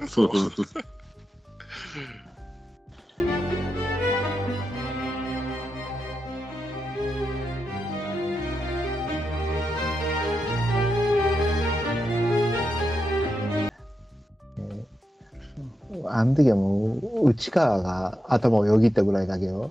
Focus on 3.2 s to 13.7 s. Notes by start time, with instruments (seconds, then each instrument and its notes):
3.25 double bass section F#1, cello section F#2, viola section D4, violin section A4 D5 F#5
3.37 violin section C5 F#5 A5
3.49 viola section F#4, violin section A4 D5 F#5
3.62 violin section C5 F#5 A5
3.74 viola section A4, violin section A4 D5 F#5
3.87 violin section C5 F#5 A5
3.98 double bass section G1, cello section G2, viola section B4, violin section B4 F5 B5
4.11 violin section D5 G5
4.23 viola section D#4, violin section B4 F5 B5
4.36 violin section D5 G5
4.47 viola section B3, violin section B4 F5 B5
4.61 violin section D5 G5
4.72 double bass section C2, cello section C3, viola section C4, violin section G4 D#5 C6
4.85 violin section C5 G5
4.97 violin section G4 D#5 C6
5.09 violin section C5 G5
5.22 violin section G4 D#5 C6
5.35 violin section C5 G5
5.48 violin section G4 D#5 C6
5.61 violin section C5 G5
5.73 violin section G4 D#5 C6
5.85 violin section C5 G5
5.97 violin section G4 D#5 C6
6.10 violin section C5 G5
6.24 double bass section C2, cello section C3, viola section C4, violin section C5
6.47 viola section D#4, violin section C5 D#5
6.72 viola section G4, violin section G5
6.96 double bass section C2, cello section C3, viola section G#4, violin section G#5
7.19 viola section G4, violin section C5 D#5 G5
7.43 viola section F4, violin section F5
7.66 double bass section G1, cello section G2, viola section G4, violin section B4 F5 G5
7.88 viola section D#4, violin section B4 D#5 F5
8.13 viola section F4, violin section F5
8.37 double bass section C2, cello section C3, viola section D#4, violin section D#5 G5
8.60 viola section F4, violin section D#5 F5 G5
8.83 viola section G4, violin section G5
9.07 double bass section D#2, cello section D#3, viola section D#4, violin section D#5 G5
9.29 viola section G4, violin section D#5 G5
9.53 viola section A#4, violin section A#5
9.76 double bass section D#2, cello section D#3, viola section C5, violin section C6
10.00 viola section A#4, violin section D#5 G5 A#5
10.22 viola section G#4, violin section G#5
10.45 double bass section A#1, cello section A#2, viola section A#4, violin section A#5
10.69 viola section G4, violin section D5 G5 G#5
10.92 viola section G#4, violin section G#5
11.15 double bass section D#2, cello section D#3, viola section G4, violin section D#5 G5
11.39 viola section G#4, violin section D#5 G5 G#5
11.61 viola section A#4, violin section A#5
11.84 double bass section A#1, cello section A#2, viola section D4, violin section D5
12.07 viola section F4, violin section F5 G#5
12.30 viola section G#4, violin section G#5
12.53 double bass section D#2, viola section A#4, violin section D#5 G5 A#5
12.57 cello section D#2
12.78 viola section G#4, violin section D#5 G5 G#5
13.02 viola section G4, violin section G5
13.25 double bass section G#1, cello section G#2, viola section C4, violin section C5
13.49 viola section D#4, violin section D#5 G5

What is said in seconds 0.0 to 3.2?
そうそうそう。